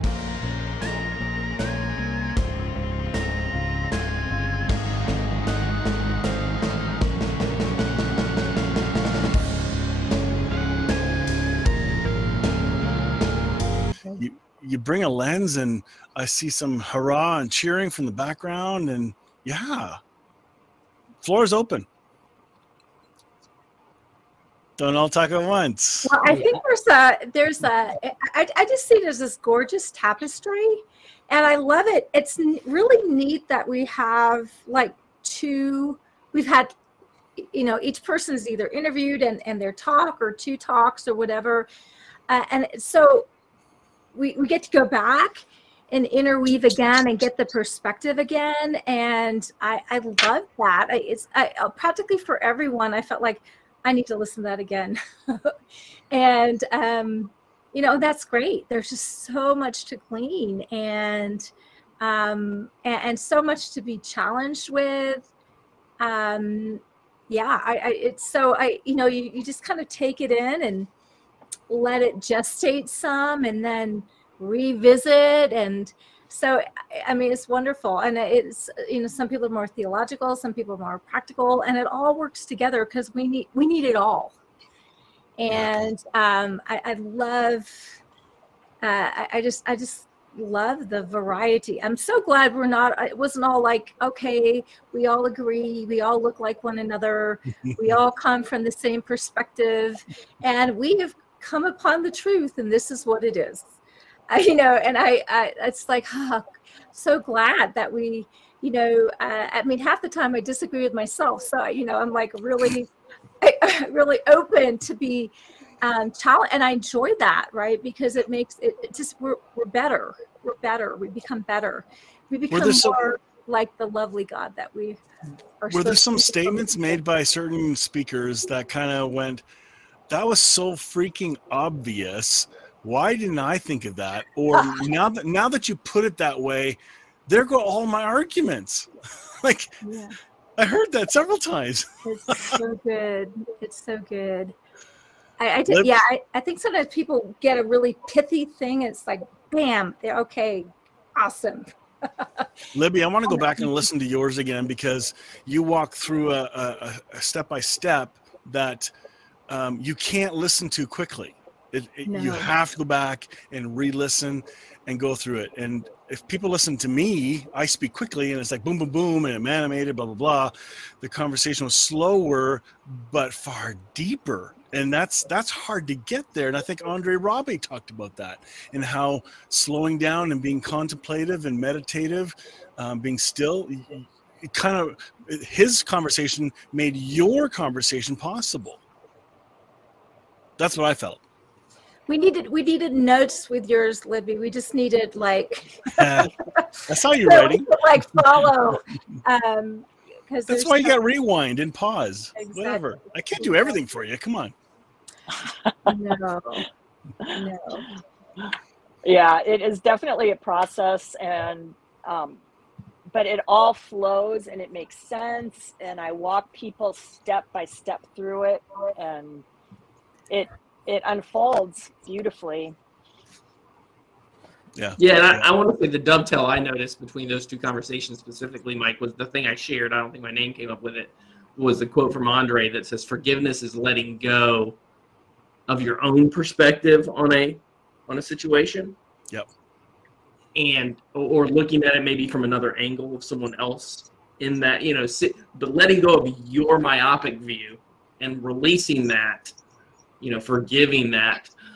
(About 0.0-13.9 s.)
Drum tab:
CC |x-----------------------|------------------------|x-----------------------|------------------------|
RD |------------------------|------------------------|------------------------|------------------------|
HH |--------x-------x-------|x-------x-------x-------|--------x-------x-------|------------------------|
SD |o-------o-------o-------|o-------o-------o-------|o---o---o---o---o---o---|o-o-o-o-o-o-o-o-o-o-oooo|
BD |o-----------------------|o-----------------------|o-----------------------|o-----------------------|

CC |x-----------------------|------------------------|
RD |--------x-------x---x---|x-------x-------x---x---|
HH |------------------------|------------------------|
SD |--------o-------o-------|--------o-------o-------|
BD |o-----------------------|o-----------------------|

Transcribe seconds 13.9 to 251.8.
you you bring a lens and I see some hurrah and cheering from the background and yeah. Floor is open. Don't all talk at once. Well, I think there's a there's a I, I just see there's this gorgeous tapestry, and I love it. It's really neat that we have like two. We've had, you know, each person is either interviewed and and their talk or two talks or whatever, uh, and so we we get to go back and interweave again and get the perspective again. And i i love that. I, it's I, uh, practically for everyone i felt like i need to listen to that again. And um you know that's great. There's just so much to glean and um and, and so much to be challenged with. Um yeah i, I it's so i you know you, you just kind of take it in and let it gestate some and then revisit. And so I- mean it's wonderful. And it's you know some people are more theological some people are more practical and it all works together because we need we need it all. And um i, I love uh I, I just i just love the variety. I'm so glad we're not it wasn't all like okay we all agree we all look like one another we all come from the same perspective. And we have come upon the truth and this is what it is. I, you know and I, I it's like oh, so glad that we you know uh, i mean half the time i disagree with myself so you know i'm like really really open to be um and i enjoy that right? Because it makes it, it just we're, we're better we're better we become better. We become some- more like the lovely god that we are Were there some statements made by certain speakers that kind of went, that was so freaking obvious. Why didn't I think of that? Or now that now that you put it that way, there go all my arguments. like Yeah. I heard that several times. It's so good. It's so good. I, I did, yeah, I, I think sometimes people get a really pithy thing. It's like, bam, they're okay, awesome. Libby, I want to go back and listen to yours again because you walk through a, a, a step by step that um, you can't listen too quickly. It, it- You have to go back and re-listen and go through it. And if people listen to me, I speak quickly and it's like boom, boom, boom, and I'm animated, blah, blah, blah. The conversation was slower but far deeper. And that's that's hard to get there. And I think Andre Rabe talked about that and how slowing down and being contemplative and meditative, um, being still, it kind of his conversation made your conversation possible. That's what I felt. We needed we needed notes with yours, Libby. We just needed like Uh, I saw you so writing. could, like follow. Um, because That's why you got rewind and pause. Exactly. Whatever. I can't do everything for you. Come on. no, no. Yeah, it is definitely a process, and um, but it all flows and it makes sense. And I walk people step by step through it, and it it unfolds beautifully. Yeah. Yeah, and I, I want to say the dovetail I noticed between those two conversations specifically, Mike, was the thing I shared. I don't think my name came up with it. Was the quote from Andre that says, "Forgiveness is letting go of your own perspective on a on a situation." Yep. And or looking at it maybe from another angle of someone else in that you know, si- but letting go of your myopic view and releasing that, you know, forgiving that